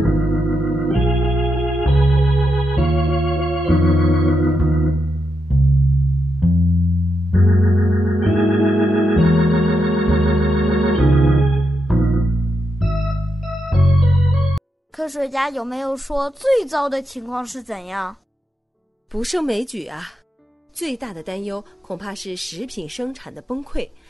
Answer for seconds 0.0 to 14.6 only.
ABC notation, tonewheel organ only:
X:1
M:12/8
L:1/8
Q:3/8=66
K:Dbmix
V:1 name="Tonewheel organ"
z3 [F=GA] [FA] [FA] [Ac] [Ac] [Ac] [Fd] [Fd] [Fd] | [=cd]2 z8 z2 | z3 [_F=GA] [FA] [FA] [Bd] [Bd] [Bd] [Bd] [Bd] [Bd] | [=GA]2 z4 _f z f d c d |]
V:2 name="Tonewheel organ" clef=bass
[E,F,C]3 z8 z | [E,F,C]3 [E,F,C] z8 | [G,A,B,]12 | [E,F,C] z2 [E,F,C] z8 |]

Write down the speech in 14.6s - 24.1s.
科学家有没有说最糟的情况是怎样？不胜枚举啊！最大的担忧恐怕是食品生产的崩溃，